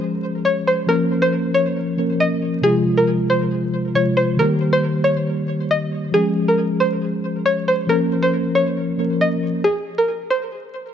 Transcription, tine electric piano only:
0.00 0.84 F3 medium
0.00 0.85 G#3 medium
0.00 0.86 C#4 medium
0.00 0.87 G#4 medium
0.86 1.95 F3 medium
0.86 1.96 A#3 medium
0.86 1.96 C#4 medium
0.91 1.97 A#4 medium
1.97 2.62 F3 medium
1.97 2.64 A#3 soft
1.97 2.64 C#4 soft
1.97 2.64 A#4 medium
2.61 3.91 C3 medium
2.61 3.92 F3 medium
2.61 3.93 G#3 medium
2.66 3.94 F4 medium
3.95 4.39 C3 soft
3.95 4.39 F3 soft
3.95 4.40 G#3 soft
3.95 4.40 F4 medium
4.37 6.10 D#3 medium
4.37 6.10 G3 medium
4.37 6.11 A#3 medium
4.42 6.12 G4 medium
6.12 7.85 F3 medium
6.12 7.86 G#3 medium
6.12 7.87 C#4 medium
6.17 7.87 G#4 medium
7.87 8.96 F3 medium
7.87 8.96 A#3 medium
7.87 8.97 C#4 medium
7.92 8.98 A#4 medium
8.97 9.64 F3 medium
8.97 9.64 A#3 soft
8.97 9.65 C#4 soft
8.97 9.65 A#4 medium

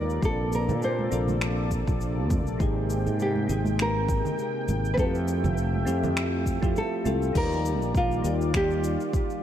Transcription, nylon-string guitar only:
0.00 0.21 A#4 medium
0.25 0.54 A4 medium
0.55 0.84 A#4 medium
0.84 2.27 C5 medium
3.22 3.76 G4 medium
3.82 4.89 A#4 loud
4.94 4.99 B4 medium
4.99 6.73 A4 medium
6.78 7.37 A4 loud
7.37 7.92 A#4 loud
7.97 8.57 F4 medium
8.57 9.42 G4 loud

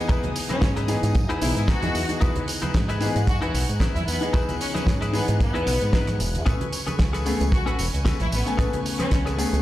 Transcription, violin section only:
0.50 0.64 C#4 loud
1.42 1.51 E4 medium
1.57 1.64 E4 medium
1.69 2.22 F#4 loud
3.28 3.37 F#4 medium
3.42 3.50 F#4 medium
3.95 4.05 E4 medium
4.07 4.24 B3 loud
4.60 4.70 C#4 medium
4.75 4.83 C#4 medium
5.13 5.30 B3 medium
5.40 6.15 B3 loud
7.53 7.62 F#4 medium
7.67 7.75 F#4 medium
8.20 8.30 E4 medium
8.32 8.48 B3 medium
9.00 9.14 C#4 loud

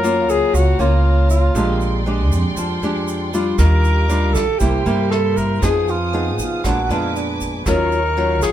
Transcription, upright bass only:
0.00 0.28 F#2 loud
0.28 0.40 C#2 medium
0.53 0.77 C#2 medium
0.79 1.52 C#2 medium
1.55 2.31 A#1 loud
2.31 2.43 F2 medium
2.56 2.81 F2 medium
2.82 3.55 F2 medium
3.59 4.36 D#2 loud
4.36 4.47 A#1 medium
4.61 4.85 C2 medium
4.86 5.59 G2 medium
5.62 6.39 F2 loud
6.39 6.51 B2 medium
6.64 6.88 A#1 medium
6.89 7.62 F2 medium
7.66 8.42 D#2 loud
8.42 8.53 A#1 medium

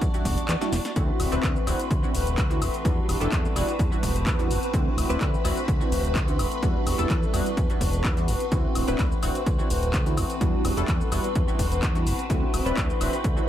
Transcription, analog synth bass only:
0.02 0.09 E2 medium
0.14 0.23 E1 soft
0.25 0.37 E1 medium
0.38 0.47 E2 soft
0.49 0.56 E2 medium
0.72 0.80 E1 loud
0.96 1.11 D2 loud
1.19 1.27 D1 medium
1.32 1.39 D1 medium
1.43 1.58 D2 medium
1.67 1.75 D1 medium
1.91 2.05 D2 medium
2.15 2.39 D1 loud
2.38 2.63 D2 loud
2.61 2.69 D1 medium
2.85 3.00 E2 loud
3.08 3.16 E1 medium
3.21 3.28 E1 medium
3.32 3.47 E2 medium
3.56 3.63 E1 medium
3.79 3.91 E2 medium
3.92 4.01 E1 soft
4.03 4.28 E1 loud
4.26 4.52 E2 loud
4.51 4.58 E1 medium
4.73 4.88 D2 loud
4.97 5.05 D1 medium
5.10 5.17 D1 medium
5.21 5.36 D2 medium
5.45 5.52 D1 medium
5.68 5.83 D2 medium
5.92 6.17 D1 loud
6.15 6.41 D2 loud
6.39 6.47 D1 medium
6.63 6.78 E2 loud
6.87 6.94 E1 medium
6.99 7.06 E1 medium
7.10 7.25 E2 medium
7.34 7.41 E1 medium
7.57 7.69 E2 medium
7.70 7.79 E1 soft
7.81 8.06 E1 loud
8.05 8.30 E2 loud
8.29 8.36 E1 medium
8.52 8.67 D2 loud
8.76 8.83 D1 medium
8.89 8.95 D1 medium
8.99 9.14 D2 medium
9.23 9.30 D1 medium
9.46 9.61 D2 medium
9.70 9.95 D1 loud
9.94 10.19 D2 loud
10.18 10.25 D1 medium
10.41 10.56 E2 loud
10.65 10.72 E1 medium
10.77 10.84 E1 medium
10.88 11.03 E2 medium
11.12 11.19 E1 medium
11.35 11.47 E2 medium
11.48 11.57 E1 soft
11.59 11.84 E1 loud
11.83 12.08 E2 loud
12.06 12.14 E1 medium
12.30 12.45 D2 loud
12.53 12.61 D1 medium
12.66 12.73 D1 medium
12.77 12.92 D2 medium
13.01 13.08 D1 medium
13.24 13.39 D2 medium

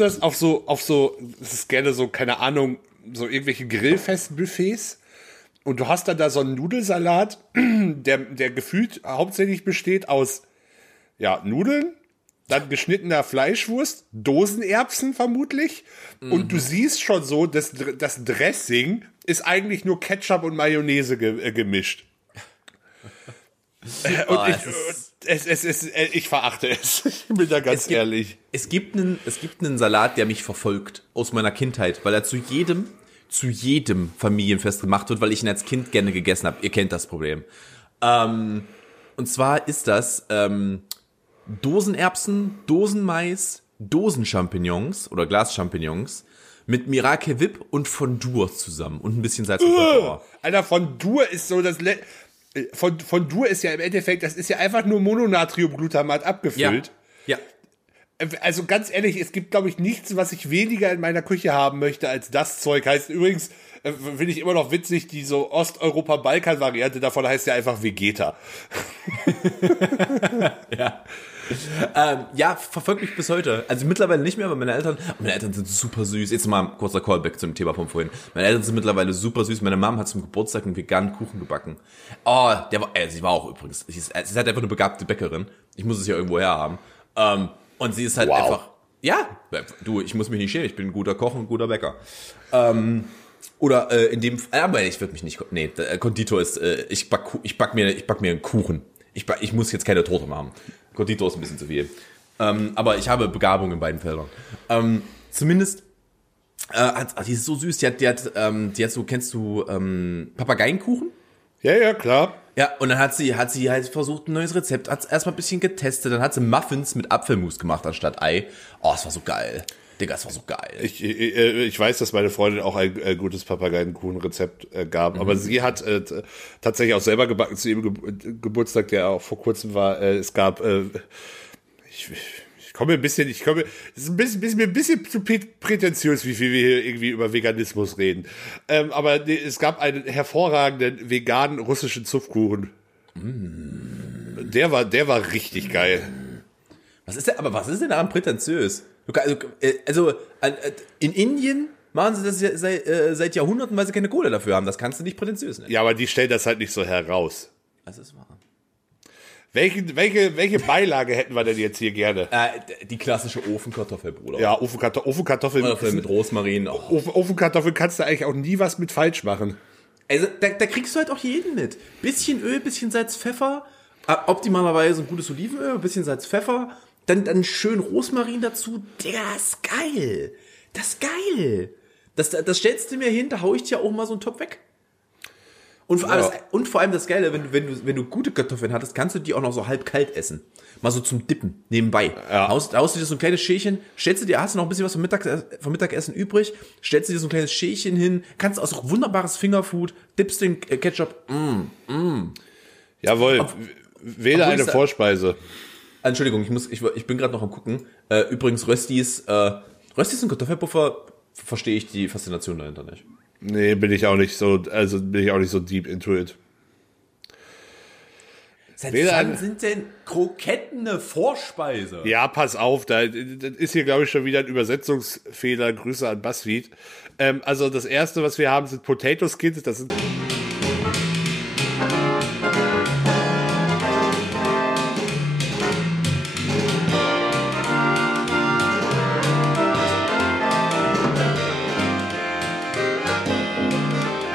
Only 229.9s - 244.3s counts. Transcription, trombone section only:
231.78 231.84 F3 medium
231.78 231.84 G#3 medium
231.78 231.83 C4 medium
231.88 232.18 F3 medium
231.88 232.19 G#3 medium
231.88 232.18 D4 medium
232.42 232.47 G#3 medium
232.42 232.47 D4 medium
232.42 232.47 F4 medium
232.53 232.83 G#3 medium
232.53 232.83 D4 medium
232.53 232.83 F4 medium
233.03 233.64 D3 loud
233.03 233.64 F3 loud
233.03 233.64 G#3 medium
233.66 233.73 F3 medium
233.66 233.72 G#3 medium
233.66 233.72 B3 medium
233.79 234.09 C3 loud
233.79 234.09 D#3 loud
233.79 234.09 A3 loud
234.32 234.92 C3 medium
234.32 234.92 D#3 medium
234.32 234.92 A3 medium
236.90 237.48 F3 medium
236.90 237.49 A#3 medium
236.90 237.48 D4 medium
237.52 237.57 D#4 medium
237.65 238.24 A#3 medium
237.65 238.23 D4 medium
237.65 238.24 F4 medium
238.27 238.75 A#3 medium
238.27 238.75 D4 loud
238.27 238.76 F4 loud
238.79 238.91 F3 medium
238.79 238.90 A#3 medium
238.79 238.91 D4 medium
238.92 239.18 E3 medium
238.92 239.17 G3 medium
238.92 239.18 A#3 medium
239.23 239.54 G3 medium
239.23 239.54 A#3 medium
239.23 239.55 D4 medium
239.55 239.73 G3 loud
239.55 239.73 A#3 loud
239.55 239.73 E4 loud
239.76 240.04 G3 medium
239.76 240.05 A#3 medium
239.76 240.05 E4 medium
240.08 240.37 A3 loud
240.08 240.36 C4 loud
240.08 240.37 F4 medium
240.38 240.68 C3 medium
240.38 240.68 D#3 medium
240.38 240.68 A3 medium
240.70 241.10 G3 medium
240.70 241.11 A#3 medium
240.70 241.11 E4 medium

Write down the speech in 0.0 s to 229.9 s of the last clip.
du das auf so, auf so, das ist gerne so, keine Ahnung, so irgendwelche Grillfestbuffets? Und du hast dann da so einen Nudelsalat, der, der gefühlt hauptsächlich besteht aus, ja, Nudeln, dann geschnittener Fleischwurst, Dosenerbsen vermutlich. Und du siehst schon so, das, das Dressing ist eigentlich nur Ketchup und Mayonnaise ge äh, gemischt. Äh, und Oh, ich, es es, es, es, äh, ich verachte es. Ich bin da ganz gibt- ehrlich. Es gibt einen, es gibt einen Salat, der mich verfolgt aus meiner Kindheit, weil er zu jedem, zu jedem Familienfest gemacht wird, weil ich ihn als Kind gerne gegessen habe. Ihr kennt das Problem. Ähm, und zwar ist das ähm, Dosenerbsen, Dosenmais, Dosenchampignons oder Glaschampignons mit Miracle Whip und Fondue zusammen und ein bisschen Salz und Pfeffer. Alter, von Dur ist so das. Le äh, von, von Dur ist ja im Endeffekt, das ist ja einfach nur Mononatriumglutamat Ja. abgefüllt. Ja. Äh, Also ganz ehrlich, es gibt, glaube ich, nichts, was ich weniger in meiner Küche haben möchte als das Zeug. Heißt übrigens, äh, finde ich immer noch witzig, die so Osteuropa-Balkan-Variante davon heißt ja einfach Vegeta. Ja. Ähm, ja, verfolgt mich bis heute. Also mittlerweile nicht mehr, aber meine Eltern, meine Eltern sind super süß. Jetzt mal ein kurzer Callback zum Thema von vorhin. Meine Eltern sind mittlerweile super süß. Meine Mom hat zum Geburtstag einen veganen Kuchen gebacken. Oh, der war, äh, sie war auch übrigens, sie ist, sie ist halt einfach eine begabte Bäckerin. Ich muss es ja irgendwo herhaben. Ähm, und sie ist halt Wow. einfach, ja, du, ich muss mich nicht schämen, ich bin ein guter Koch und ein guter Bäcker. Ähm, oder äh, in dem, äh, aber ich würde mich nicht, nee, der, äh, Konditor ist, äh, ich back, ich back mir, ich back mir einen Kuchen. Ich, back, ich muss jetzt keine Torte machen. Konditor ist ein bisschen zu viel. Ähm, aber ich habe Begabung in beiden Feldern. Ähm, zumindest, äh, hat, ach, die ist so süß, die hat, die hat, ähm, die hat so, kennst du, ähm, Papageienkuchen? Ja, ja, klar. Ja, und dann hat sie, hat sie halt versucht, ein neues Rezept, hat erstmal ein bisschen getestet, dann hat sie Muffins mit Apfelmus gemacht anstatt Ei. Oh, es war so geil. Digga, es war so geil. Ich, ich, äh, ich weiß, dass meine Freundin auch ein äh, gutes Papageienkuchenrezept äh, gab, aber sie hat äh, tatsächlich auch selber gebacken zu ihrem Ge Geburtstag, der auch vor kurzem war. Äh, es gab, äh, ich, ich komme ein bisschen, ich komme, es ist ein bisschen, bisschen, ein bisschen zu prä- prätentiös, wie viel wir hier irgendwie über Veganismus reden. Ähm, aber nee, es gab einen hervorragenden veganen russischen Zupfkuchen. Der war, der war richtig geil. Was ist denn, aber was ist denn daran prätentiös? Also, äh, also äh, in Indien machen sie das ja seit, äh, seit Jahrhunderten, weil sie keine Kohle dafür haben. Das kannst du nicht prätentiös nennen. Ja, aber die stellen das halt nicht so heraus. Das ist wahr. Welche, welche, welche Beilage hätten wir denn jetzt hier gerne? Äh, die klassische Ofenkartoffel, Bruder. Ja, Ofenkartoffel, Ofenkartoffeln. Kartoffel mit Rosmarin. Oh. Ofen, Ofenkartoffeln kannst du eigentlich auch nie was mit falsch machen. Also, da, da kriegst du halt auch jeden mit. Bisschen Öl, bisschen Salz, Pfeffer. Optimalerweise ein gutes Olivenöl, bisschen Salz, Pfeffer. Dann, dann schön Rosmarin dazu. Digga, das ist geil. Das ist geil. Das, das stellst du mir hin, da hau ich dir auch mal so einen Topf weg. Und vor, allem, Ja. das, und vor allem das Geile, wenn du, wenn, du, wenn du gute Kartoffeln hattest, kannst du die auch noch so halb kalt essen. Mal so zum Dippen, nebenbei. Ja. Haust, haust du dir so ein kleines Schälchen, stellst du dir, hast du noch ein bisschen was vom, Mittag, vom Mittagessen übrig, stellst du dir so ein kleines Schälchen hin, kannst auch so wunderbares Fingerfood, dippst den Ketchup. Mm. Jawohl. Wähle obwohl eine Vorspeise. Entschuldigung, ich muss, ich, ich bin gerade noch am gucken. Äh, übrigens, Röstis, äh, Röstis und Kartoffelpuffer verstehe ich die Faszination dahinter nicht. Nee, bin ich auch nicht so, also bin ich auch nicht so deep into it. Seit Wähle wann sind denn Kroketten eine Vorspeise? Ja, pass auf, da das ist hier, glaube ich, schon wieder ein Übersetzungsfehler. Grüße an Buzzfeed. Ähm, also das erste, was wir haben, sind Potato Skins. Das sind